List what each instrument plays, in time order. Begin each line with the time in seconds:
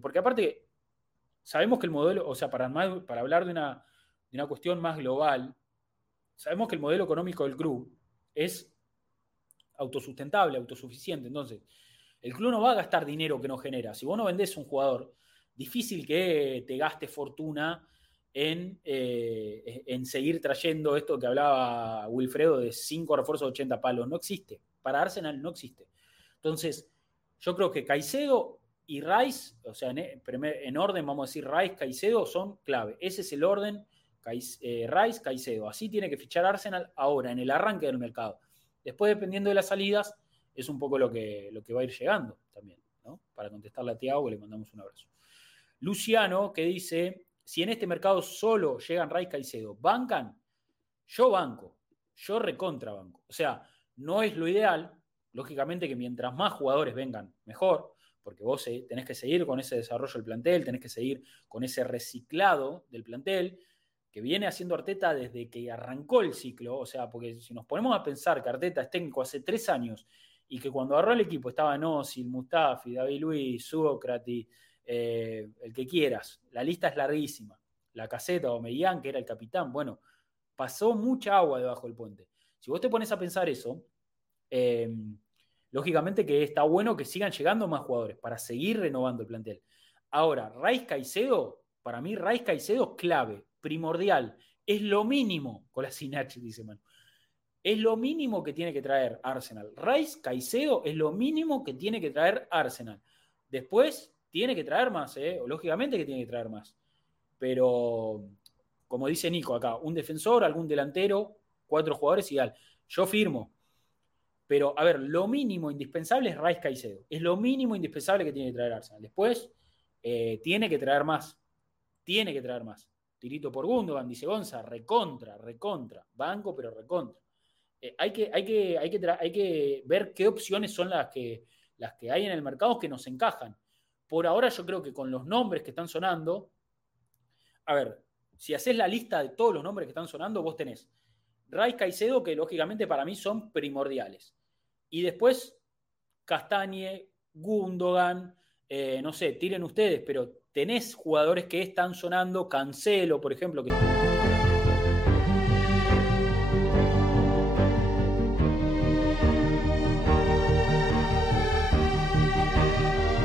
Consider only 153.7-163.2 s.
Already playing: sub bass F1, trombone section C3 F3, french horn section A3 A4, cello section A4, violin section D5 A5
153.80 tuba F1, double bass section F2, analog synth bass F2, viola section A3 F4, violin section C5, taiko low-mid
154.02 double bass section F2, analog synth bass F3, viola section F3 C4
154.21 tuba F1, double bass section F2, analog synth bass F2, viola section C3 A3, violin section D5
154.43 double bass section F2, analog synth bass F2, viola section F3 C4, taiko low-mid
154.64 tuba F1, double bass section F2, analog synth bass F2, viola section A3 F4, violin section C5, taiko low-mid
154.85 double bass section F2, analog synth bass F2, viola section F3 C4
155.05 sub bass G1, tuba G1, analog synth bass G2, double bass section G2, trombone section D3 G3, viola section D3 G3, french horn section A#3 G4, cello section G4, violin section A#4 G5, taiko
155.26 double bass section G2, analog synth bass G3, viola section G3 A#3
155.47 tuba G1, double bass section G2, analog synth bass G3, viola section A#3 D4, violin section D5, taiko low-mid
155.68 double bass section G2, analog synth bass G3, viola section G3 A#3
155.89 tuba G1, analog synth bass G2, double bass section G2, viola section D3 G3, violin section C5, taiko
156.10 analog synth bass G3, taiko low-mid
156.30 analog synth bass G2, violin section A#4
156.51 double bass section G2, analog synth bass G3, viola section G3 A#3, taiko low-mid
156.71 tuba G1, analog synth bass G2, double bass section G2, viola section D3 G3, cello section D4, violin section D5, taiko
156.93 double bass section G2, analog synth bass G2, viola section G3 A#3
157.13 tuba G1, double bass section G2, analog synth bass G2, viola section A#3 D4, violin section A#4, taiko low-mid
157.35 double bass section G2, viola section G3 A#3, analog synth bass G3
157.56 tuba G1, double bass section G2, analog synth bass G2, viola section D3 G3, cello section D4, violin section D5
157.76 double bass section G2, analog synth bass G2, viola section G3 A#3, taiko low-mid
157.97 tuba G1, analog synth bass G2, double bass section G2, viola section A#3 D4, taiko low-mid
158.18 double bass section G2, analog synth bass G2, viola section G3 A#3
158.38 sub bass D#1, double bass section D#2, tuba D#2, analog synth bass D#2, viola section D#3 A#3, trombone section D#3 G3, french horn section A#3 G4, cello section D#4, violin section C5 D#5, taiko
158.59 double bass section D#2, analog synth bass D#3, viola section G3 D#4
158.80 tuba D#2, double bass section D#2, analog synth bass D#3, viola section A#3 G4, taiko low-mid
159.01 double bass section D#2, analog synth bass D#3, viola section G3 D#4
159.22 tuba D#2, analog synth bass D#2, double bass section D#2, viola section D#3 A#3, violin section A#4, taiko
159.43 analog synth bass D#3, taiko low-mid
159.64 analog synth bass D#2, violin section D#5
159.85 double bass section D#2, analog synth bass D#3, viola section G3 D#4, taiko low-mid
160.04 double bass section D#2, tuba D#2, analog synth bass D#2, viola section D#3 A#3, cello section A#4, violin section G5 A#5, taiko
160.26 double bass section D#2, analog synth bass D#2, viola section G3 D#4
160.47 double bass section D#2, tuba D#2, analog synth bass D#2, viola section A#3 G4, taiko low-mid
160.68 double bass section D#2, analog synth bass D#3, viola section G3 D#4
160.89 double bass section D#2, tuba D#2, analog synth bass D#2, viola section D#3 A#3
161.10 double bass section D#2, analog synth bass D#2, viola section G3 D#4, taiko low-mid
161.29 tuba D#2, analog synth bass D#2, double bass section D#2, viola section A#3 G4, cello section A4, violin section A5, taiko low-mid
161.51 analog synth bass D#2, double bass section D#2, viola section G3 D#4
161.72 sub bass D#1, tuba D#2, analog synth bass D#2, double bass section D#2, trombone section D#3 G3, viola section D#3 A#3, french horn section A#3 G4, cello section G4, violin section G5, taiko
161.93 double bass section D#2, analog synth bass D#3, viola section G3 D#4
162.14 tuba D#2, double bass section D#2, analog synth bass D#3, viola section A#3 G4, taiko low-mid
162.35 double bass section D#2, analog synth bass D#3, viola section G3 D#4
162.55 analog synth bass D#2, tuba D#2, double bass section D#2, viola section D#3 A#3, violin section D#5, taiko
162.76 analog synth bass D#3, taiko low-mid
162.97 analog synth bass D#2, violin section F5
163.18 double bass section D#2, analog synth bass D#3, viola section G3 D#4, taiko low-mid